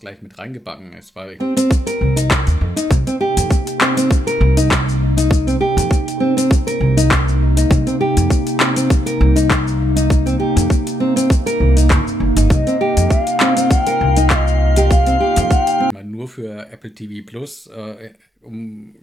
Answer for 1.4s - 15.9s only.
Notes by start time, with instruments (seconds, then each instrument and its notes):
1.40 nylon-string guitar C4
1.57 nylon-string guitar C4, closed hi-hat, shaker
1.71 kick, shaker
1.87 nylon-string guitar A#4, closed hi-hat, shaker
2.01 upright bass C2
2.16 nylon-string guitar D#4, closed hi-hat, shaker
2.31 kick, clap, shaker
2.47 upright bass D#2, closed hi-hat, shaker
2.61 upright bass F2
2.76 nylon-string guitar D#4, closed hi-hat, shaker
2.91 upright bass C2, ambient pad C3 A#3 D#4, kick, shaker
3.07 nylon-string guitar C4, closed hi-hat, shaker
3.21 nylon-string guitar G4
3.37 upright bass F2, closed hi-hat, shaker
3.51 kick, shaker
3.67 closed hi-hat, shaker
3.81 nylon-string guitar C4, clap
3.97 nylon-string guitar C4, closed hi-hat, shaker
4.11 kick, shaker
4.27 nylon-string guitar A#4, closed hi-hat, shaker
4.41 upright bass C2
4.57 nylon-string guitar D#4, closed hi-hat, shaker
4.71 kick, clap, shaker
4.89 shaker
5.17 nylon-string guitar D#4, closed hi-hat, shaker
5.31 kick, shaker
5.47 nylon-string guitar C4, closed hi-hat, shaker
5.61 nylon-string guitar G4
5.77 upright bass F2, closed hi-hat, shaker
5.91 kick, shaker
6.08 closed hi-hat, shaker
6.20 nylon-string guitar C4
6.37 nylon-string guitar C4, closed hi-hat, shaker
6.51 kick, shaker
6.67 nylon-string guitar A#4, closed hi-hat, shaker
6.81 upright bass C2
6.97 nylon-string guitar D#4, closed hi-hat, shaker
7.11 kick, clap, shaker
7.28 shaker
7.57 nylon-string guitar D#4, closed hi-hat, shaker
7.71 upright bass C2, kick, shaker
7.87 nylon-string guitar C4, closed hi-hat, shaker
8.01 nylon-string guitar G4
8.17 upright bass F2, closed hi-hat, shaker
8.30 kick, shaker
8.47 closed hi-hat, shaker
8.60 nylon-string guitar C4, clap
8.76 nylon-string guitar C4, closed hi-hat, shaker
8.90 kick, shaker
9.06 nylon-string guitar A#4, closed hi-hat, shaker
9.21 upright bass C2
9.36 nylon-string guitar D#4, closed hi-hat, shaker
9.50 kick, clap, shaker
9.67 shaker
9.96 nylon-string guitar D#4, closed hi-hat, shaker
10.10 kick, shaker
10.26 nylon-string guitar C4, closed hi-hat, shaker
10.40 nylon-string guitar G4
10.56 upright bass F2, closed hi-hat, shaker
10.70 kick, shaker
10.87 closed hi-hat, shaker
11.00 nylon-string guitar C4
11.16 nylon-string guitar C4, closed hi-hat, shaker
11.30 kick, shaker
11.46 nylon-string guitar A#4, closed hi-hat, shaker
11.60 upright bass C2
11.77 nylon-string guitar D#4, closed hi-hat, shaker
11.90 upright bass G1, kick, clap, shaker
12.07 shaker
12.20 upright bass G1
12.37 upright bass G1, nylon-string guitar D#4, closed hi-hat, shaker
12.50 upright bass C2, synth texture F4 F5, ney D#5, kick, shaker
12.67 nylon-string guitar C4, closed hi-hat, shaker
12.81 nylon-string guitar G4
12.97 upright bass F2, closed hi-hat, shaker
13.10 ney E5, kick, shaker
13.23 ney F5, closed hi-hat
13.28 shaker
13.40 nylon-string guitar C4, clap
13.57 nylon-string guitar C4, closed hi-hat, shaker
13.71 ney F#5, kick, shaker
13.83 ney G5, closed hi-hat
13.87 nylon-string guitar A#4, shaker
14.01 upright bass C2
14.17 nylon-string guitar D#4, closed hi-hat, shaker
14.30 ney F5, kick, clap, shaker
14.35 ney D#5
14.47 shaker
14.76 nylon-string guitar G4, closed hi-hat, shaker
14.90 ney F5, kick, shaker
15.06 nylon-string guitar C4, closed hi-hat, shaker
15.20 nylon-string guitar G4
15.36 upright bass F2, closed hi-hat, shaker
15.51 ney F#5, kick, shaker
15.63 ney G5
15.67 closed hi-hat, shaker
15.80 nylon-string guitar C4